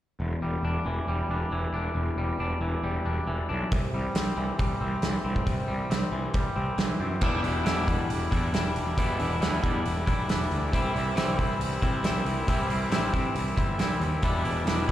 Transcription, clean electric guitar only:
0.21 E2
0.42 G3
0.65 D4
0.86 E3
1.08 G3
1.31 D4
1.52 E3
1.74 D4
1.95 E2
2.18 G3
2.40 D4
2.62 E3
2.84 G3
3.06 D4
3.27 E3
3.49 D4
3.72 C3
3.94 G3
4.15 C4
4.37 E3
4.59 G3
4.81 C4
5.03 E3
5.24 C4
5.46 C3
5.68 G3
5.90 C4
6.12 E3
6.34 G3
6.56 C4
6.78 E3
7.00 C4
7.21 E2 B2 E3 G3 D4 E4
7.42 E3 G3 D4 E4
7.65 E2 B2 E3 G3 D4 E4
7.87 E3 G3 D4 E4
8.31 E3 G3 D4 E4
8.53 E3 G3 D4 E4
8.97 E2 B2 E3 G3 D4 E4
9.19 E3 G3 D4 E4
9.41 E2 B2 E3 G3 D4 E4
9.63 E3 G3 D4 E4
10.06 E3 G3 D4 E4
10.28 E3 G3 D4 E4
10.72 C3 E3 G3 C4 E4
10.93 G3 C4 E4
11.15 C3 E3 G3 C4 E4
11.38 G3 C4 E4
11.82 G3 C4 E4
12.03 E3 G3 C4 E4
12.47 C3 E3 G3 C4 E4
12.69 G3 C4 E4
12.90 C3 E3 G3 C4 E4
13.13 G3 C4 E4
13.57 G3 C4 E4
13.78 E3 G3 C4 E4
14.22 E2 B2 E3 G3 D4 E4
14.44 E3 G3 D4 E4
14.66 E2 B2 E3 G3 D4 E4
14.88 E4

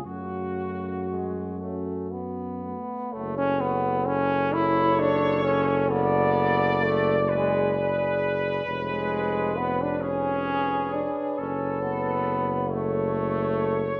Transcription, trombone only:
0.05 C#3
1.10 G#3
1.61 A3
2.11 B3
3.12 A3
3.38 C#4
3.60 B3
4.07 C#4
4.53 E4
4.99 D4
5.44 C#4
5.91 B3
6.84 A3
7.30 G#3
8.66 G#3
9.58 B3
9.82 D4
10.03 C#4
10.93 D4
11.38 C#4
11.82 B3
12.71 A3

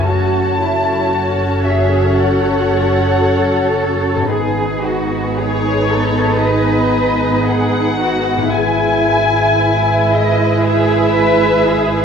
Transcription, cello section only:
0.07 F#4
0.60 E4
1.13 F#4
1.66 G#4
2.19 A4
2.72 A4
4.32 G#4
4.85 F#4
5.37 G#4
5.90 A4
6.43 B4
7.48 G#4
8.01 F#4
8.53 E4
10.63 G#4
11.15 B4
11.67 G#4

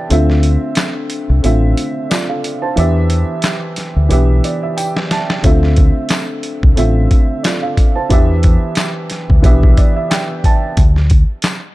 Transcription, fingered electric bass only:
0.11 D2
1.30 C2
1.44 A1
2.78 E2
3.96 D2
4.11 B1
5.44 D2
6.63 C2
6.78 A1
8.11 E2
9.30 D2
9.44 B1
10.78 D2

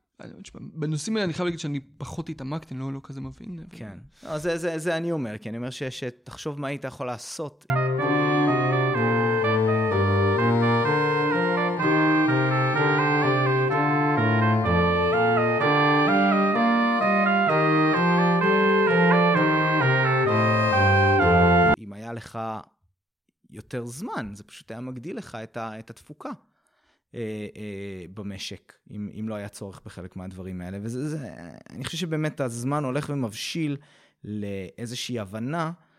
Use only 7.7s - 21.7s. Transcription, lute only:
Already playing: C3 D4 F4
8.02 D3 C4 D4 F#4
8.50 C3
8.97 A#2
9.44 A2
9.91 G2 A#3 D4 G4
10.40 A#2
10.87 D3
11.35 F3
11.82 D#3 A#3 D#4 G4
12.30 C3
12.77 D3
13.24 C3
13.71 D3 D4 F4 A4
14.19 A2
14.66 F2
15.13 A#2
15.61 D3 D4 F4 A#4
16.09 G3
16.55 A#3
17.02 G3
17.49 D#3 A#3 G4 A#4
17.97 F3
18.43 G3
18.90 F3
19.37 D#3 C4 G4
19.82 C3
20.28 A2
20.75 G2
21.21 F2 C4 F4 A4
21.68 D2

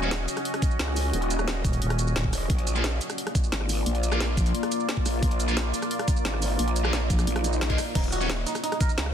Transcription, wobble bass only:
Already playing: D#1
0.79 C#2
1.13 D#1
2.33 D#1
2.50 A#1
3.52 G#1
3.86 A#1
5.06 A#1
5.23 A#1
6.25 G#1
6.59 A#1
7.27 A#1
7.95 D#1
8.98 C#2

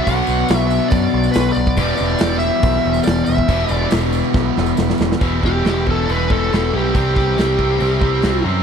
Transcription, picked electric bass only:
0.07 B1
0.28 B1
0.50 B1
0.92 F#2
1.14 B1
1.36 B1
1.57 B1
1.77 E1
2.01 E1
2.21 E1
2.63 B1
2.85 E1
3.07 E1
3.28 E1
3.48 E1
3.70 E1
3.92 E1
4.35 B1
4.58 E1
4.78 E1
5.00 E1
5.21 E1
5.43 E1
5.65 E1
5.87 E1
6.09 E1
6.30 E1
6.52 E1
6.73 B1
6.95 C2
7.38 C2
7.81 C2
8.23 C2
8.44 F#2

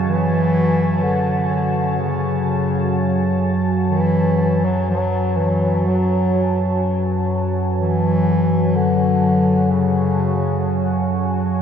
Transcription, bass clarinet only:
0.06 E3
1.02 D3
2.00 C#3
3.91 E3
4.65 F#3
4.90 F#3
5.37 E3
5.88 F#3
7.79 E3
8.75 D3
9.71 C#3

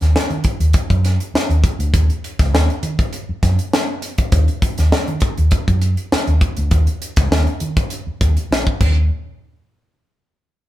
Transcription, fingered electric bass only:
0.01 D#2
0.15 muted fingered electric bass stroke
0.30 D#3
0.60 D#2
0.74 muted fingered electric bass stroke
0.90 F#2
1.34 muted fingered electric bass stroke
1.49 D#2
1.79 D2
1.94 D#2
2.40 C#2
2.53 D#2
2.83 D#3
3.29 muted fingered electric bass stroke
3.43 F#2
4.33 D#2
4.79 D#2
5.08 D#3
5.38 D#2
5.52 muted fingered electric bass stroke
5.68 F#2
6.12 muted fingered electric bass stroke
6.28 D#2
6.58 D2
6.71 D#2
7.17 C#2
7.31 D#2
7.61 D#3
8.07 muted fingered electric bass stroke
8.21 D#2
8.51 A#1
8.80 D#2

